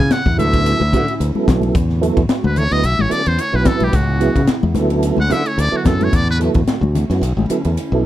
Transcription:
Already playing: analog synth pad C#3 B3 E4, muted trumpet G#5
0.10 tonewheel organ E4 G4, muted trumpet F#5, muted fingered electric bass stroke, snare, hi-hat pedal, ride
0.26 fingered electric bass E2, kick, high conga
0.37 fingered electric bass D2, analog synth pad D3 A3 C#4, tonewheel organ F#3 B3 E4 A4, muted trumpet E5, hi-hat pedal, ride, high conga, low conga
0.53 kick, ride
0.66 hi-hat pedal, ride
0.80 fingered electric bass D2, high conga
0.92 fingered electric bass D3, tonewheel organ F#3 B3 E4 F#4, kick, hi-hat pedal, ride
1.08 tonewheel organ E4 F#4, ride
1.20 fingered electric bass D2, hi-hat pedal, ride
1.35 tonewheel organ F#3 B3 E4 A4, muted fingered electric bass stroke, high conga
1.48 fingered electric bass B1, kick, snare, hi-hat pedal, ride, low conga
1.62 ride, high conga
1.74 fingered electric bass E2, analog synth pad F#4, kick, hi-hat pedal, ride
1.90 snare
2.01 tonewheel organ F#3 B3 E4 A4, hi-hat pedal, ride
2.17 fingered electric bass E2, kick, ride
2.29 tonewheel organ E4 B4, muted fingered electric bass stroke, snare, hi-hat pedal, ride
2.44 fingered electric bass D2, muted trumpet B4, high conga
2.56 tonewheel organ E4 A4, muted trumpet C#5, snare, hi-hat pedal, ride, low conga
2.70 fingered electric bass D2, tonewheel organ F#3 B3 E4 B4, muted trumpet D#5, snare, ride
2.83 fingered electric bass B1, analog synth pad C#4 E4, muted trumpet E5, hi-hat pedal, ride
2.99 fingered electric bass A1, muted trumpet C#5, high conga
3.09 tonewheel organ F#3 B3 E4 A4, muted trumpet D5, hi-hat pedal, ride
3.25 fingered electric bass E2, tonewheel organ E4 B4, muted trumpet C5, ride
3.38 muted trumpet C#5, hi-hat pedal, ride
3.53 fingered electric bass B1, tonewheel organ F#3 B3 E4 B4, muted trumpet B4
3.65 muted trumpet A4, kick, snare, hi-hat pedal, ride, low conga
3.80 fingered electric bass B1, muted trumpet G4, ride, high conga
3.93 fingered electric bass C#2, analog synth pad C#3 B3, muted trumpet F#4, kick, hi-hat pedal, ride
4.20 tonewheel organ F#3 B3 E4 G#4, snare, hi-hat pedal, ride
4.35 fingered electric bass C#3, kick, ride
4.47 tonewheel organ E4 G#4, muted fingered electric bass stroke, snare, hi-hat pedal, ride
4.63 fingered electric bass E2, high conga
4.74 fingered electric bass D2, analog synth pad D3 A3 C#4, tonewheel organ F#3 B3 E4 A4, snare, hi-hat pedal, ride, high conga, low conga
4.90 ride
5.03 hi-hat pedal, ride
5.17 fingered electric bass D2, muted trumpet F#5, high conga
5.30 fingered electric bass D3, tonewheel organ F#3 B3 E4 A4, muted trumpet E5, hi-hat pedal, ride
5.45 tonewheel organ E4 A4, muted trumpet C#5, ride
5.58 fingered electric bass D2, muted trumpet D5, hi-hat pedal, ride
5.71 tonewheel organ F#3 B3 E4 A4, muted fingered electric bass stroke
5.76 muted trumpet F#4
5.85 fingered electric bass F#2, muted trumpet A4, kick, snare, hi-hat pedal, ride, low conga
6.01 muted trumpet C#5, snare, ride, high conga
6.13 fingered electric bass E2, analog synth pad F#4, muted trumpet D5, kick, hi-hat pedal, ride
6.28 muted trumpet B4, snare
6.40 tonewheel organ F#3 B3 E4 A4, snare, hi-hat pedal, ride
6.54 fingered electric bass E2, kick, ride
6.67 tonewheel organ E4 A4, muted fingered electric bass stroke, snare, hi-hat pedal, ride
6.81 fingered electric bass D2, high conga
6.95 tonewheel organ E4 F#4, snare, hi-hat pedal, ride, high conga, low conga
7.10 fingered electric bass F#2, tonewheel organ F#3 B3 E4 F#4, snare, ride
7.21 fingered electric bass B1, analog synth pad C#4 E4, hi-hat pedal, ride
7.37 fingered electric bass A1, high conga
7.50 tonewheel organ F#3 B3 E4 A4, hi-hat pedal, ride
7.65 fingered electric bass E2, tonewheel organ E4 A4, ride
7.77 hi-hat pedal, ride
7.92 fingered electric bass B1, tonewheel organ F#3 B3 E4 A4

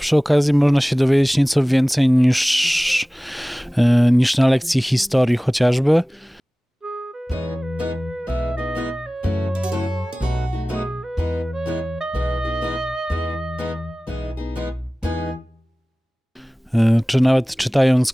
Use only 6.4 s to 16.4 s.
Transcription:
6.83 clarinet G#4
7.14 clarinet B4
7.29 upright bass E2, steel-string acoustic guitar E3 G#3 B3 D#4 G#4, clarinet C#5
7.62 clarinet B4
7.79 steel-string acoustic guitar E3 G#3 B3 D#4 G#4
8.28 upright bass B1, steel-string acoustic guitar E3 G#3 B3 D#4 G#4, clarinet E5
8.57 steel-string acoustic guitar B3 D#4 G#4, clarinet D#5
8.77 steel-string acoustic guitar E3 G#3 B3 D#4 G#4
9.06 clarinet C#5
9.23 upright bass F#2, steel-string acoustic guitar C#3 E3 F#3 A3 C#4 E4 F#4 A4
9.55 steel-string acoustic guitar E4
9.63 steel-string acoustic guitar F#4
9.72 steel-string acoustic guitar C#3 E3 F#3 A3 C#4 E4 F#4 A4
10.13 steel-string acoustic guitar G#4
10.20 upright bass B1, steel-string acoustic guitar B2 F#3 A3 D#4 F#4 B4
10.53 steel-string acoustic guitar A3 D#4 F#4
10.69 steel-string acoustic guitar B2 F#3 A3 D#4 F#4 B4, clarinet G#4
11.03 clarinet B4
11.17 upright bass E2, steel-string acoustic guitar E3 G#3 B3 D#4 G#4
11.53 clarinet C#5
11.67 steel-string acoustic guitar E3 G#3 B3 D#4 G#4
12.01 clarinet D#5
12.14 upright bass B1, steel-string acoustic guitar E3 G#3 B3 D#4 G#4
12.45 steel-string acoustic guitar B3 D#4 G#4
12.63 steel-string acoustic guitar E3 G#3 B3 D#4 G#4
13.10 upright bass E2, steel-string acoustic guitar E3 G#3 B3 D#4 G#4
13.59 steel-string acoustic guitar E3 G#3 B3 D#4 G#4
14.07 upright bass B1, steel-string acoustic guitar E3 G#3 B3 D#4 G#4
14.37 steel-string acoustic guitar B3 D#4 G#4
14.56 steel-string acoustic guitar E3 G#3 B3 D#4 G#4
15.03 upright bass E2, steel-string acoustic guitar E3 G#3 B3 D#4 G#4, clarinet G#5

